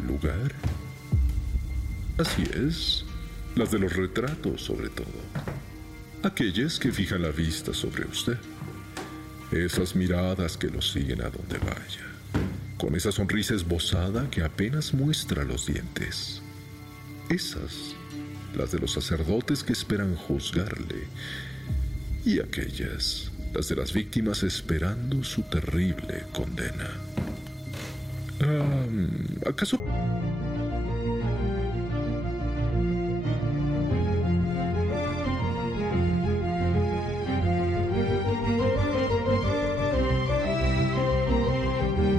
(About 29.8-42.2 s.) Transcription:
Already playing: A#2 F3 D4
29.82 F3 A#4
29.86 A#1 D4 F4 F5
30.04 A#1 A#3
30.20 A#1 D3 F3 D4 D5
30.37 A#1 D3 A#3 D4 D5
30.54 A#1 D4
30.71 A#1 F3 A#3 F4 F5
30.87 A#1 F3 A#3 A#4 A#5
31.04 A#1 A#3
31.21 A#1 G#3 D4 G#4 G#5
31.38 A#1 G3 A#3 G4 G5
31.55 A#1 F3
31.71 A#1 F3 A#3 F4 F5
31.89 A#1 D3 D4 D5
32.06 A#1 A#3
32.22 A#1 F3 F4 F5
32.39 A#1 D3 A#3 D4 D5
32.55 A#1 D4
32.71 A#1 F3 A#3 F4 F5
32.89 A#1 F3
33.06 A#1 A#3
33.23 A#1 D#3 D4 D#4 D#5
33.39 A#1 D3 A#3 D4 D5
33.56 A#1 F3
33.72 A#1 F2 A#3
33.77 F3
33.82 C4
33.86 C4 F4 C5
33.90 F1 F2 G#3 G#4 G#5
34.07 F1 G#3
34.23 F1 F3 F4 F5
34.40 F1 F3 G#3 F4 F5
34.56 F1 C4
34.74 F1 G#3 G#4 G#5
34.90 F1 F3 D4 D5 D6
35.08 F1 G#3
35.24 F1 C4 C5 C6
35.40 F1 G#3 A#3 A#4 A#5
35.57 F1 F3
35.74 F1 G#3 G#4 G#5
35.90 F1 F3 C4 F4 F5
36.07 F1 G#3
36.23 F1 F3 G#3 G#4 G#5
36.41 F1 F3 G#3 F4 F5
36.57 F1 C4
36.74 F1 G#3 G#4 G#5
36.91 F1 F3
37.07 F1 G#3
37.24 F1 G3 C4 G4 G5
37.41 F1 F3 G#3 F4 F5
37.57 F1 F3
37.74 F1 G2 G#3
37.79 A#3
37.83 G4
37.88 A#4
37.92 G1 G3 A#3 G4 A#4 G5
38.09 G1 G3
38.24 G1 D3 A#3 A#4 A#5
38.41 G1 G3 A#3 A#4 A#5
38.59 G1 A#3 C4 C5 C6
38.76 G1 G3 D4 D5 D6
38.93 G1 D3 C4 C5 C6
39.09 G1 G3 A#3 A#4 A#5
39.26 G1 A#3 C4 C5 C6
39.43 G1 G3 D4 D5 D6
39.61 G1 D3
39.76 G1 C3 G3 D4 D5 D6
39.80 G3
39.85 G4
39.89 C5
39.94 C2 C4 G4 C6
40.11 C2 G3
40.27 C2 E3 D4 D5 D6
40.43 C2 G3 E4 E5 E6
40.60 C2 C4
40.77 C2 G3
40.94 C2 E3 C4 C5 C6
41.11 C2 G3
41.28 C2 A#3 C4 A#4 A#5
41.44 C2 G3 C4 C5 C6
41.62 C2 E3
41.78 C2 D#3 G3 G4 G5
41.83 G3
41.87 G4
41.92 D#2 A#4 G5
41.96 G3 A#3 G4
42.13 D#2 G3

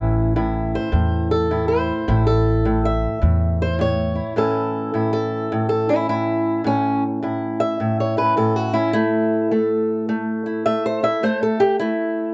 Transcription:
Already playing: A1 A2 E3 C#4 E4 E5
0.36 A2 E4
0.75 C5
0.92 E2 A2
1.31 A4
1.51 A2 E4
1.68 C5
2.08 A1 A2 E4
2.27 A4
2.65 A2
2.85 E5
3.22 E2 A2
3.62 C5
3.79 A2 C#5
4.15 E4
4.36 A2 E3 C#4 E4 A4
4.94 A2 E4
5.13 A4
5.52 A2
5.69 A4
5.89 C#4 E4
6.09 A2 E4
6.64 A2 C#4
7.23 A2 E4
7.60 E5
7.80 A2
8.00 C#5
8.17 C#4 B4
8.37 A2 A4
8.56 F#4
8.73 C#4 E4
8.93 A3 E4
9.51 A3 A4
10.09 A3
10.46 E4
10.66 A3 E5
10.86 C5
11.03 E4 E5
11.23 A3 C5
11.43 A4
11.60 G4
11.79 A3 E4

